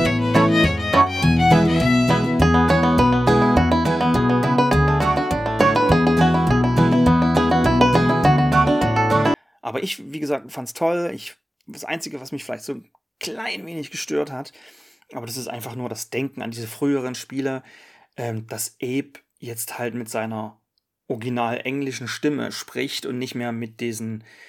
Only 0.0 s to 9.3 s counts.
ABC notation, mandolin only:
X:1
M:4/4
L:1/8
Q:1/4=205
K:E
V:1 name="Mandolin"
z2 [A,Eca] z3 [A,Eca] z | z2 [B,EBg] z3 [B,EBg] z | [K:Emix] z2 [B,EBg] z3 [B,EBg] z | z2 [B,EBg] z3 [B,EBg] z |
z2 [A,Fdf] z3 [A,Fdf] z | z2 [B,EBg] z3 [B,EBg] z | z2 [B,EBg] z3 [B,EBg] z | z2 [A,Fdf] z3 [A,Fdf] z |]